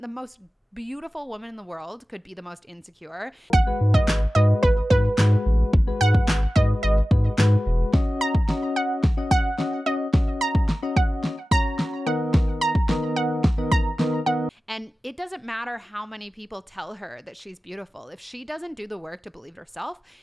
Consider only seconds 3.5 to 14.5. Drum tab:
CP |----x-------x---|----x-------x---|----------------|----------------|
SD |----o-------o---|----o-------o---|o---o---o---o---|o---o---o---o---|
BD |o--o----o-o-----|o--o--o---o-----|o--o----o-o-----|o--o--o---o-----|

CP |----------------|
SD |o---o---o---o---|
BD |o--o----o-o-----|